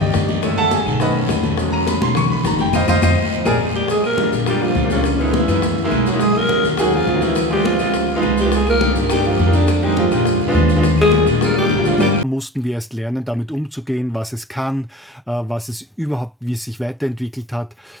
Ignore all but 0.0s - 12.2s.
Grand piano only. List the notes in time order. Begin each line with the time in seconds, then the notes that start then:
Already playing: D3 D#3 A#3
0.00 G4 D5 D#5 G5
0.43 G#3 A3 E4 A4 C#5 E5
0.58 A4 E5 F#5 A5
0.73 G#4 G#5
1.00 D#3 A3 C#4 B4 D#5 F#5 B5
1.58 F#3 G#3 C#4
1.72 A#5
1.88 B5
2.03 C6
2.17 C#6
2.31 B5
2.47 A#5
2.61 G5
2.75 C5 D#5 F5
2.89 C5 D#5 F5
3.03 C5 D#5 F5
3.46 G#4 A#4 D5
4.18 G3 A#3 D4 F4
4.47 G3 A#3 D4 F4
4.84 G3 A#3 D4 F4
5.19 G#3 B3 D#4 E4
5.48 G#3 B3 D#4 E4
5.84 G#3 A#3 D#4 E4
6.13 G#3 A#3 D#4 E4
6.50 A#3 C#4 D#4 F#4
6.79 A#3 C#4 D#4 G#4
7.14 A#3 C#4 D#4 F#4
7.51 G#3 C4 E4 F4
7.79 G#3 C4 E4 F4
8.16 G#3 B3 D#4 F4
8.45 G#3 B3 D#4 F4
8.81 A#3 D4 D#4 G4
9.10 A#3 D4 D#4 G4
9.46 A#3 D4 D#4 G4
9.83 G#3 C4 D#4 G4
10.12 G#3 C4 D#4 G4
10.48 G#3 B3 D4 F4
10.76 G#3 B3 D4 F4
11.13 G3 A#3 D4 F4
11.41 G3 A#3 D4 F4
11.78 G3 A#3 D4 F4
12.00 G3 A#3 C#4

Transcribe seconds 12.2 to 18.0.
mussten wir erst lernen, damit umzugehen, was es kann, äh, was es überhaupt, wie es sich weiterentwickelt hat.